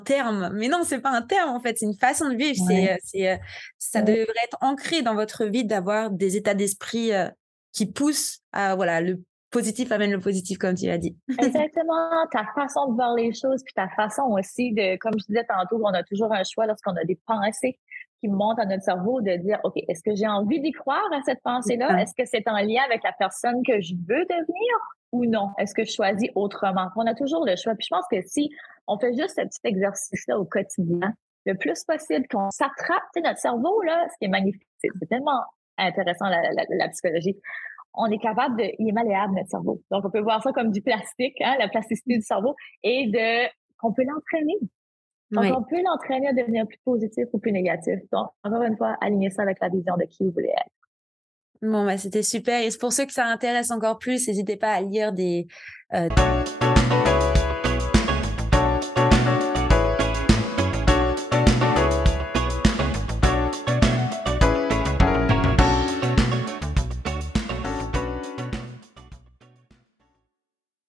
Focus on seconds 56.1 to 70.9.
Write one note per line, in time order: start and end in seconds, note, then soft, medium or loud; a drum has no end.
56.10 56.30 E5 medium
56.17 56.41 B1 loud
56.17 56.30 A3 medium
56.17 56.39 D4 medium
56.17 56.30 D4 medium
56.17 56.39 F#4 medium
56.17 56.31 F#4 medium
56.17 56.40 A4 medium
56.17 56.40 C#5 loud
56.17 56.31 C#5 medium
56.17 kick loud
56.17 closed hi-hat loud
56.32 muted clean electric guitar stroke soft
56.46 muted clean electric guitar stroke soft
56.46 closed hi-hat medium
56.61 56.73 B2 medium
56.61 56.72 A3 soft
56.61 56.76 D4 medium
56.61 56.72 D4 medium
56.61 56.76 F#4 medium
56.61 56.72 F#4 medium
56.61 56.76 A4 medium
56.61 56.72 C#5 medium
56.61 56.77 C#5 medium
56.61 closed hi-hat medium
56.76 57.00 B2 loud
56.76 kick loud
56.76 snare medium
56.76 clap medium
56.76 closed hi-hat medium
56.90 57.04 A3 medium
56.90 57.05 D4 medium
56.90 57.04 D4 medium
56.90 57.05 F#4 medium
56.90 57.04 F#4 medium
56.90 57.05 A4 medium
56.90 57.04 B4 loud
56.90 57.04 C#5 medium
57.05 57.54 C#2 loud
57.05 57.16 B3 medium
57.05 57.99 E4 loud
57.05 57.16 E4 medium
57.05 58.00 G#4 medium
57.05 57.16 G#4 medium
57.05 58.00 B4 medium
57.05 58.00 C#5 loud
57.05 57.16 C#5 medium
57.05 closed hi-hat medium
57.21 closed hi-hat medium
57.35 kick loud
57.35 closed hi-hat medium
57.50 muted clean electric guitar stroke soft
57.64 57.88 B1 medium
57.64 57.77 B3 medium
57.64 57.77 E4 medium
57.64 57.78 G#4 medium
57.64 57.78 C#5 loud
57.64 closed hi-hat medium
57.79 muted clean electric guitar stroke soft
57.79 closed hi-hat medium
57.94 muted clean electric guitar stroke soft
57.94 kick loud
57.94 snare loud
57.94 clap medium
57.94 closed hi-hat medium
58.08 58.20 C#2 medium
58.08 58.22 B3 medium
58.08 58.22 E4 medium
58.08 58.21 G#4 medium
58.08 58.21 C#5 medium
58.23 58.35 G#1 medium
58.23 muted clean electric guitar stroke soft
58.23 closed hi-hat medium
58.38 58.50 A1 medium
58.38 muted clean electric guitar stroke soft
58.38 closed hi-hat medium
58.52 58.77 B1 loud
58.52 58.65 A3 medium
58.52 58.75 D4 medium
58.52 58.65 D4 medium
58.52 58.75 F#4 medium
58.52 58.66 F#4 medium
58.52 58.75 A4 medium
58.52 58.75 C#5 loud
58.52 58.66 C#5 medium
58.52 kick loud
58.52 closed hi-hat medium
58.67 muted clean electric guitar stroke soft
58.81 muted clean electric guitar stroke soft
58.81 closed hi-hat medium
58.96 59.09 B2 medium
58.96 59.07 A3 medium
58.96 59.11 D4 medium
58.96 59.07 D4 medium
58.96 59.12 F#4 medium
58.96 59.07 F#4 medium
58.96 59.12 A4 medium
58.96 59.06 C#5 medium
58.96 59.12 C#5 medium
58.96 closed hi-hat medium
59.11 59.35 B2 loud
59.11 59.24 A3 medium
59.11 59.24 D4 medium
59.11 59.24 F#4 medium
59.11 59.25 C#5 medium
59.11 kick loud
59.11 snare medium
59.11 clap medium
59.11 closed hi-hat medium
59.26 59.70 D4 medium
59.26 59.70 F#4 medium
59.26 59.70 A4 medium
59.26 59.69 C#5 medium
59.26 muted clean electric guitar stroke soft
59.40 muted clean electric guitar stroke soft
59.40 closed hi-hat medium
59.55 59.67 B1 medium
59.55 59.66 A3 soft
59.55 59.66 D4 medium
59.55 59.65 F#4 medium
59.55 59.65 D5 medium
59.55 closed hi-hat medium
59.70 59.94 A1 loud
59.70 60.64 E4 medium
59.70 60.64 G#4 medium
59.70 60.64 B4 medium
59.70 60.65 C#5 medium
59.70 muted clean electric guitar stroke soft
59.70 kick loud
59.70 closed hi-hat medium
59.85 muted clean electric guitar stroke soft
59.99 60.24 A1 medium
59.99 60.12 C#4 medium
59.99 60.12 E4 loud
59.99 60.13 G#4 medium
59.99 60.13 C#5 medium
59.99 closed hi-hat medium
60.14 60.25 C#4 medium
60.14 60.25 E4 medium
60.14 60.24 G#4 medium
60.14 60.24 C#5 medium
60.14 closed hi-hat medium
60.29 60.41 A2 loud
60.29 kick loud
60.29 snare loud
60.29 clap medium
60.29 closed hi-hat medium
60.44 muted clean electric guitar stroke medium
60.58 60.70 F#2 medium
60.58 60.71 C#4 medium
60.58 60.71 E4 loud
60.58 60.72 G#4 loud
60.58 60.72 C#5 loud
60.58 closed hi-hat medium
60.73 60.89 A1 medium
60.73 60.84 C#4 medium
60.73 60.84 E4 medium
60.73 60.83 G#4 medium
60.73 60.83 C#5 medium
60.73 closed hi-hat medium
60.87 61.12 B1 loud
60.87 61.00 A3 medium
60.87 61.10 D4 medium
60.87 61.01 D4 medium
60.87 61.10 F#4 medium
60.87 61.01 F#4 medium
60.87 61.10 A4 medium
60.87 61.10 C#5 loud
60.87 61.01 C#5 medium
60.87 kick medium
60.87 closed hi-hat medium
61.03 muted clean electric guitar stroke soft
61.17 muted clean electric guitar stroke soft
61.17 closed hi-hat medium
61.31 61.44 B2 medium
61.31 61.43 A3 soft
61.31 61.47 D4 medium
61.31 61.43 D4 soft
61.31 61.47 F#4 medium
61.31 61.42 F#4 medium
61.31 61.47 A4 medium
61.31 61.42 C#5 medium
61.31 61.47 D5 medium
61.31 closed hi-hat medium
61.47 61.71 B2 loud
61.47 kick loud
61.47 snare loud
61.47 clap medium
61.47 closed hi-hat medium
61.61 61.75 A3 medium
61.61 61.76 D4 medium
61.61 61.75 D4 medium
61.61 61.76 F#4 medium
61.61 61.75 F#4 medium
61.61 61.76 A4 medium
61.61 61.74 C#5 medium
61.61 61.76 D5 medium
61.75 62.24 C#2 medium
61.75 61.86 B3 medium
61.75 62.70 E4 medium
61.75 61.86 E4 medium
61.75 62.70 G#4 medium
61.75 61.87 G#4 medium
61.75 62.70 B4 medium
61.75 62.70 C#5 loud
61.75 61.87 C#5 medium
61.75 closed hi-hat medium
61.91 muted clean electric guitar stroke medium
61.91 closed hi-hat medium
62.06 kick loud
62.06 closed hi-hat medium
62.20 muted clean electric guitar stroke soft
62.35 62.59 B1 medium
62.35 62.48 B3 medium
62.35 62.48 E4 loud
62.35 62.48 G#4 medium
62.35 62.48 C#5 loud
62.35 closed hi-hat medium
62.50 muted clean electric guitar stroke soft
62.50 closed hi-hat medium
62.64 muted clean electric guitar stroke soft
62.64 kick loud
62.64 snare loud
62.64 clap medium
62.64 closed hi-hat medium
62.79 62.91 C#2 loud
62.79 62.93 B3 medium
62.79 62.92 E4 medium
62.79 62.92 G#4 medium
62.79 62.92 C#5 medium
62.94 63.06 G#1 medium
62.94 muted clean electric guitar stroke soft
62.94 closed hi-hat medium
63.08 63.21 A1 medium
63.08 muted clean electric guitar stroke medium
63.08 closed hi-hat soft
63.22 63.47 B1 loud
63.22 63.36 A3 medium
63.22 63.45 D4 loud
63.22 63.36 D4 medium
63.22 63.45 F#4 medium
63.22 63.37 F#4 medium
63.22 63.46 A4 medium
63.22 63.46 C#5 medium
63.22 63.37 C#5 medium
63.22 kick medium
63.22 closed hi-hat medium
63.38 muted clean electric guitar stroke medium
63.53 muted clean electric guitar stroke soft
63.53 closed hi-hat medium
63.67 63.79 B2 medium
63.67 63.78 A3 soft
63.67 63.78 D4 medium
63.67 63.77 F#4 soft
63.67 63.77 C#5 medium
63.67 63.81 D5 medium
63.67 closed hi-hat medium
63.81 64.06 B2 loud
63.81 63.95 A3 medium
63.81 63.95 D4 medium
63.81 63.95 F#4 medium
63.81 63.95 C#5 medium
63.81 63.96 E5 medium
63.81 kick loud
63.81 snare medium
63.81 clap medium
63.81 closed hi-hat medium
63.96 64.11 F#5 medium
63.96 muted clean electric guitar stroke soft
64.11 64.26 E5 medium
64.11 muted clean electric guitar stroke soft
64.11 closed hi-hat medium
64.26 64.38 B1 medium
64.26 64.37 A3 medium
64.26 64.37 D4 medium
64.26 64.36 F#4 medium
64.26 64.36 D5 medium
64.26 64.55 D5 medium
64.26 closed hi-hat medium
64.41 64.53 A1 loud
64.41 64.88 C#4 medium
64.41 64.88 E4 medium
64.41 64.88 G#4 medium
64.41 64.88 B4 loud
64.41 muted clean electric guitar stroke soft
64.41 kick loud
64.41 closed hi-hat medium
64.55 muted clean electric guitar stroke soft
64.70 64.82 A1 medium
64.70 64.83 A3 medium
64.70 64.83 E4 medium
64.70 64.84 G#4 medium
64.70 64.84 C#5 medium
64.70 closed hi-hat medium
64.85 64.97 C#2 medium
64.85 64.96 A3 soft
64.85 64.96 E4 soft
64.85 64.95 G#4 medium
64.85 64.95 C#5 medium
64.85 closed hi-hat medium
65.00 65.12 F#1 loud
65.00 65.47 C#4 medium
65.00 65.47 E4 medium
65.00 65.47 G#4 medium
65.00 65.07 A4 medium
65.00 65.27 F#5 medium
65.00 muted clean electric guitar stroke soft
65.00 kick loud
65.00 high tom medium
65.07 65.50 A#4 medium
65.14 65.27 A#1 medium
65.14 muted clean electric guitar stroke soft
65.29 65.41 F#1 medium
65.29 65.42 A#3 medium
65.29 65.42 E4 medium
65.29 65.43 F#4 medium
65.29 65.43 C#5 loud
65.29 65.57 A#5 medium
65.29 mid tom medium
65.44 65.56 A#1 medium
65.44 65.55 A#3 medium
65.44 65.54 E4 medium
65.44 65.54 F#4 medium
65.44 65.54 C#5 medium
65.44 floor tom medium
65.58 65.83 B1 loud
65.58 65.71 A3 medium
65.58 66.18 C#4 medium
65.58 66.18 D4 medium
65.58 65.72 D4 medium
65.58 66.19 F#4 medium
65.58 65.72 F#4 medium
65.58 66.19 A4 medium
65.58 65.72 C#5 medium
65.58 kick loud
65.58 crash loud
65.73 muted clean electric guitar stroke soft
65.88 muted clean electric guitar stroke soft
65.88 closed hi-hat medium
66.02 66.15 B2 medium
66.02 66.13 A3 soft
66.02 66.13 D4 soft
66.02 66.13 F#4 medium
66.02 66.13 C#5 medium
66.02 closed hi-hat medium
66.18 66.41 B2 loud
66.18 muted clean electric guitar stroke soft
66.18 kick loud
66.18 snare loud
66.18 clap medium
66.32 66.45 A3 medium
66.32 66.45 D4 medium
66.32 66.45 F#4 medium
66.32 66.45 C#5 medium
66.32 closed hi-hat soft
66.46 66.57 A3 medium
66.46 66.57 D4 medium
66.46 66.57 F#4 medium
66.46 66.57 C#5 medium
66.46 closed hi-hat medium
66.62 66.74 D2 medium
66.62 muted clean electric guitar stroke soft
66.62 closed hi-hat medium
66.77 67.00 B1 loud
66.77 kick loud
66.77 closed hi-hat medium
66.91 muted clean electric guitar stroke soft
66.91 closed hi-hat soft
67.05 67.30 D2 medium
67.05 67.18 A3 medium
67.05 67.19 D4 medium
67.05 67.19 F#4 loud
67.05 67.19 C#5 loud
67.05 closed hi-hat medium
67.20 muted clean electric guitar stroke soft
67.20 closed hi-hat medium
67.35 muted clean electric guitar stroke soft
67.35 kick loud
67.35 snare loud
67.35 clap medium
67.49 67.62 B1 medium
67.49 67.63 A3 medium
67.49 67.63 D4 medium
67.49 67.63 F#4 medium
67.49 67.62 C#5 loud
67.64 67.76 G#1 medium
67.64 67.79 C#4 medium
67.64 67.79 D4 medium
67.64 67.79 F#4 medium
67.64 67.80 A4 medium
67.64 muted clean electric guitar stroke soft
67.64 open hi-hat medium
67.79 67.91 A1 medium
67.79 muted clean electric guitar stroke medium
67.79 closed hi-hat medium
67.93 68.18 B1 loud
67.93 68.06 A3 medium
67.93 68.53 C#4 medium
67.93 68.53 D4 medium
67.93 68.07 D4 medium
67.93 68.54 F#4 medium
67.93 68.07 F#4 medium
67.93 68.54 B4 medium
67.93 68.07 C#5 medium
67.93 kick medium
67.93 closed hi-hat loud
68.08 muted clean electric guitar stroke soft
68.23 muted clean electric guitar stroke soft
68.23 closed hi-hat medium
68.38 68.50 B2 medium
68.38 68.49 A3 soft
68.38 68.49 D4 medium
68.38 68.48 F#4 medium
68.38 68.48 C#5 medium
68.38 closed hi-hat medium
68.53 68.77 B2 loud
68.53 68.66 A3 medium
68.53 68.66 D4 medium
68.53 68.66 F#4 medium
68.53 68.66 C#5 medium
68.53 kick loud
68.53 snare loud
68.53 clap medium
68.67 muted clean electric guitar stroke soft
68.67 closed hi-hat soft
68.82 muted clean electric guitar stroke soft
68.82 closed hi-hat medium
68.96 69.09 B1 medium
68.96 69.07 A3 medium
68.96 69.07 D4 medium
68.96 69.07 F#4 medium
68.96 69.07 D5 medium
68.96 closed hi-hat medium
69.11 69.36 B1 loud
69.11 muted clean electric guitar stroke soft
69.11 kick loud
69.11 closed hi-hat medium
69.26 muted clean electric guitar stroke soft
69.41 69.65 B2 medium
69.41 69.54 A3 medium
69.41 69.54 D4 medium
69.41 69.54 F#4 medium
69.41 69.54 C#5 loud
69.41 closed hi-hat medium
69.55 69.66 A3 medium
69.55 69.66 D4 medium
69.55 69.66 F#4 medium
69.55 69.66 C#5 medium
69.55 closed hi-hat medium
69.70 69.82 B2 loud
69.70 muted clean electric guitar stroke soft
69.70 kick loud
69.70 snare loud
69.70 clap medium
69.85 muted clean electric guitar stroke soft
69.85 closed hi-hat soft
69.99 70.12 B1 medium
69.99 70.13 A3 medium
69.99 70.14 C#4 medium
69.99 70.15 D4 medium
69.99 70.13 D4 medium
69.99 70.15 F#4 medium
69.99 70.13 F#4 medium
69.99 70.15 A4 medium
69.99 70.13 C#5 medium
69.99 open hi-hat medium
70.14 70.26 A1 medium
70.14 70.25 A3 medium
70.14 70.25 D4 medium
70.14 70.25 F#4 medium
70.14 70.24 C#5 medium
70.14 closed hi-hat medium